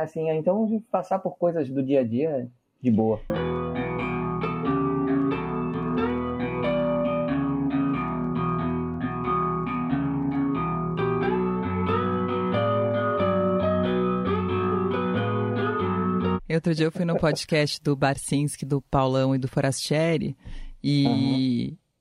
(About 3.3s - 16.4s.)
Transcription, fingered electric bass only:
X:1
M:4/4
L:1/8
Q:"Swing" 1/4=92
K:Em
V:1 name="Fingered electric bass" clef=bass
E,,, B,,, C,,2 D,,2 C,, B,,, | E,,, B,,, C,,2 D,,2 C,, B,,, | E,,, B,,, C,,2 D,,2 C,, ^A,,, | B,,, F,, G,,2 A,,2 G,, F,, |
B,,, F,, G,,2 A,,2 G,, F,, |]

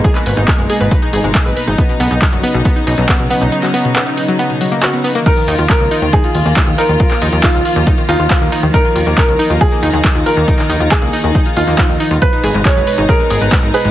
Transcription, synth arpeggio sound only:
X:1
M:4/4
L:1/16
Q:1/4=138
K:Ebm
V:1 name="Synth arpeggio sound"
A c c E A A, A c c E A A, A c c E | =B, =B,, B, ^D D ^F, B, B,, B, D D F, B, B,, B, D | ^D ^F, =B, =B,, B, D D F, B, B,, F, _B, ^F =B, B, _B, | E E, E F z B, E E, E F F B, E E, E F |
F B, E E, E F F B, E E, E F F B, E E, | E F F B, E E, E F F B, E E, E F F B, | E E, E F z B, E E, E F F B, E E, E F | c E A A, A c c E A A, A c c E A A, |]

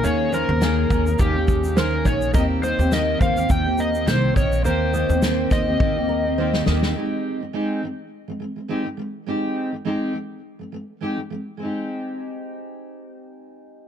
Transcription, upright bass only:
X:1
M:4/4
L:1/16
Q:"Swing 16ths" 1/4=104
K:Ab
V:1 name="Upright bass" clef=bass
E,,3 E,,3 E,,2 E,,6 B,,,2 | E,,3 E,,3 E,,2 E,,4 C,,2 B,,,2 | E,,3 E,,3 E,,2 E,,6 E,,2 | z16 |
z16 | z16 |]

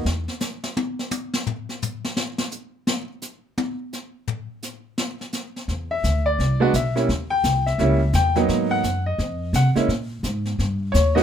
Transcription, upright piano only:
X:1
M:4/4
L:1/8
Q:"Swing" 1/4=171
K:G#m
V:1 name="Upright piano"
z8 | z8 | z8 | z8 |
z e2 =d3 e z | z =g2 e3 g z | z f2 d3 f z | z6 c d |]
V:2 name="Upright piano"
z8 | z8 | z8 | z8 |
z4 z [G,B,=DF] z [=G,A,CE] | z4 [=G,A,CE] z2 [F,A,B,D]- | [F,A,B,D]2 z4 z [G,A,CE] | z6 z [G,,A,B,DF] |]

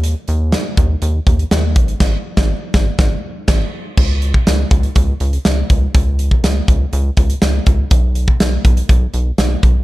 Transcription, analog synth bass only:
X:1
M:4/4
L:1/16
Q:1/4=122
K:Ebdor
V:1 name="Analog synth bass" clef=bass
E,,2 E,,3 z E,,2 E,,2 E,,2 E,,2 A,,,2 | A,,,2 z A,,,2 z A,,,2 A,,,2 z2 A,,,2 z2 | D,,4 D,,2 D,,2 D,,2 D,,2 D,,2 D,,2 | D,,4 D,,2 D,,2 D,,2 D,,2 D,,2 D,,2 |
_C,,4 C,,2 C,,2 C,,2 C,,2 C,,2 C,,2 |]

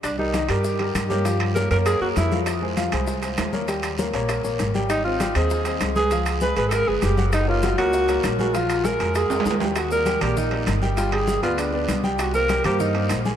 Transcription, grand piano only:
X:1
M:4/4
L:1/8
Q:1/4=198
K:Eb
V:1 name="Grand piano"
z [G,GB] [E,Ee] [G,GB]2 [G,GB]2 [B,B_d] | [F,Ff]2 [B,B_d] [B,Bd]2 [B,Bd]2 [F,Ff]- | [F,Ff] [A,Ac] [F,Ff] [A,Ac]2 [A,Ac]2 [B,B_d] | [G,Gg]2 [B,B_d] [B,Bd]2 [B,Bd]2 [G,Gg]- |
[G,Gg] [Cce] [G,Gg] [Cce]2 [Cce]2 [A,A_c] | [F,Ff]2 [A,A_c] [A,Ac]2 [A,Ac]2 [_G,_G_g]- | [_G,_G_g] [B,B_d] [G,Gg] [B,Bd]2 [B,Bd]2 [A,AB] | [F,Ff]2 [A,AB] [A,AB]2 [A,AB]2 [G,Gg] |
z [B,Bd] [G,Gg] [B,Bd]2 [B,Bd]2 [G,Gg] | [G,Gg] [G,Ag]2 [=B,=Bd]2 [B,Bd]2 [G,Gg]- | [G,Gg] [B,Bc] [G,Gg] [B,Bc]2 [B,Bc]2 [A,Aa] |]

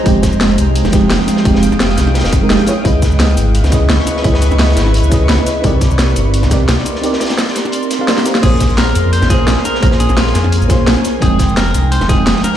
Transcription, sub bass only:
X:1
M:4/4
L:1/16
Q:"Swing 16ths" 1/4=172
K:Bbdor
V:1 name="Sub bass" clef=bass
F,,,3 F,,,3 C,,3 F,,,3 F,,, z3 | F,,,3 F,,,3 C,,3 F,,,3 F,,, z3 | D,,3 D,,3 A,,,3 D,,3 D,, z3 | D,,3 D,,3 A,,,3 D,,3 D,, z3 |
C,,3 C,,3 G,,,3 C,,3 C,, z3 | z16 | B,,,3 B,,,3 F,,3 B,,,3 B,,, z3 | B,,,3 B,,,3 F,,3 B,,,3 B,,, z3 |
F,,,3 F,,,3 C,,3 F,,,3 F,,, z3 |]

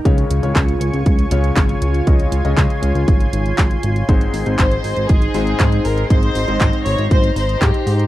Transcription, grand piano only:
X:1
M:4/4
L:1/16
Q:1/4=119
K:Dblyd
V:1 name="Grand piano"
[D,A,DFd]3 [D,A,DFd]6- [D,A,DFd] [D,A,DFd]6 | [D,A,DFe]3 [D,A,DFe]12- [D,A,DFe] | [A,,A,CEc]3 [A,,A,CEc]6- [A,,A,CEc] [A,,A,CEc]6 | [A,,A,CEe]3 [A,,A,CEe]12- [A,,A,CEe] |]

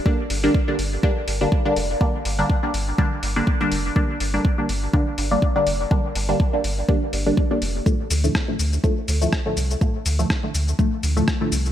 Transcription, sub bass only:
X:1
M:4/4
L:1/8
Q:"Swing 16ths" 1/4=123
K:Gm
V:1 name="Sub bass" clef=bass
z G,,, z G,,, z G,,, z F,,, | z G,,, z G,,, z G,,, z F,,, | z G,,, z G,,, z G,,, z F,,, | z G,,, z G,,, z G,,, z F,,, |
z D,, z D,, z D,, z C,, | z D,, z D,, z D,, z C,, |]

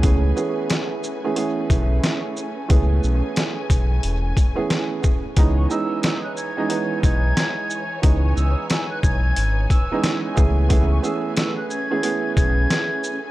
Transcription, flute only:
X:1
M:4/4
L:1/16
Q:"Swing 16ths" 1/4=90
K:C#m
V:1 name="Flute"
z16 | z16 | z c' e'2 e' f' g'4 g'6 | z c' e'2 e' f' g'4 e'3 z3 |
z c' e'2 e' f' g'4 g'6 |]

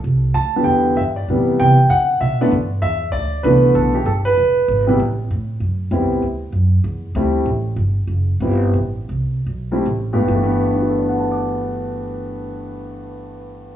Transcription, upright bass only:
X:1
M:4/4
L:1/8
Q:"Swing" 1/4=194
K:G
V:1 name="Upright bass" clef=bass
C,,2 D,,2 E,,2 G,,2 | A,, z C,2 D,2 B,,2 | G,,2 E,,2 D,,2 C,,2 | B,,,2 G,,,2 E,,,2 ^G,,,2 |
A,,,2 A,,2 F,,2 (3E,, C,, A,,, | D,,2 F,,2 E,,2 D,,2 | A,,,2 G,,,2 F,,,2 G,,,2 | A,,,2 C,,2 B,,,2 A,,,2 |
G,,,8- | G,,,8 |]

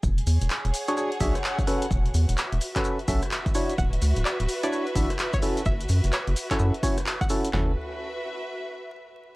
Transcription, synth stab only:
X:1
M:4/4
L:1/16
Q:"Swing 16ths" 1/4=128
K:F#m
V:1 name="Synth stab"
z6 z [DFGc] [DFGc] z [DFGe] z3 [CFAB] z | z6 z [CFAB] [CFAB] z [CFAe] z3 [DEFc] z | z6 z [DEFc] [DEFc] z [DEFe] z3 [CEFA] z | z6 z [CEFA] [CEFA] z [CEFc] z3 [CEFA] z |
[CEFA]2 z12 z2 |]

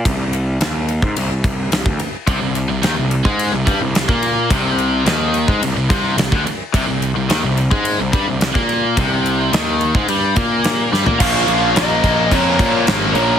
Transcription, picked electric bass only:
X:1
M:4/4
L:1/16
Q:1/4=108
K:Cphr
V:1 name="Picked electric bass" clef=bass
C,,4 E,,3 A,, C,, C,, C,,2 C,, =D,, z2 | C,, C,,2 C,, E,, C,,2 A,,2 C,, G,, C,,2 B,,3 | C,,4 E,,3 A,, C,, C,, C,,2 C,, =D,, z2 | C,, C,,2 C,, E,, C,,2 A,,2 C,, G,, C,,2 B,,3 |
C,,4 E,,3 A,, G,,2 B,,4 G,, B,, | B,,,2 B,,,2 B,,,2 B,,,2 F,,2 B,,2 A,,,2 B,,,2 |]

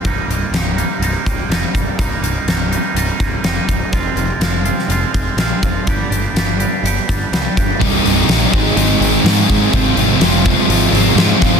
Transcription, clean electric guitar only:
X:1
M:4/4
L:1/8
Q:1/4=124
K:Cm
V:1 name="Clean electric guitar" clef=bass
[C,,G,,C,G,B,E] [C,G,B,E] [C,G,B,E] [C,,G,,C,G,B,E] [C,G,B,E] [C,G,B,E] [C,,G,,C,G,B,E] [C,G,B,E] | [C,,G,,C,G,B,E] [C,G,B,E] [C,G,B,E] [C,,G,,C,G,B,E] [C,G,B,E] [C,B,E] [C,,G,,C,G,B,E] [C,G,B,E] | [F,,C,F,A,CF] [F,A,CF] [F,A,CF] [F,,C,F,A,CF] [F,A,CF] [F,A,CF] [F,,C,F,A,CF] [F,A,CF] | [G,,D,G,=B,DG] [G,B,DG] [G,B,DG] [G,,D,G,B,DG] [G,B,DG] [G,B,DG] [G,,D,G,B,DG] [G,B,DG] |
z8 | z8 |]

